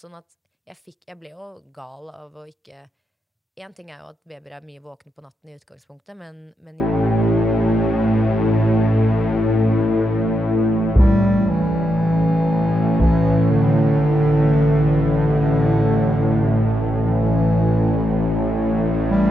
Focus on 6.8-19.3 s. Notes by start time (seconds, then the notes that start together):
Already playing: A1 A2 A3 E4 G4 G5
10.95 A1 A2 G3, taiko
11.49 E3
12.90 A4
12.99 E3, taiko
13.50 D3
14.66 A5
15.03 D3
17.07 E3
19.10 G3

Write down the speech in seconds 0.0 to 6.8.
Sånn at jeg fikk Jeg ble jo gal av å ikke Én ting er jo at babyer er mye våkne på natten, i utgangspunktet, men, men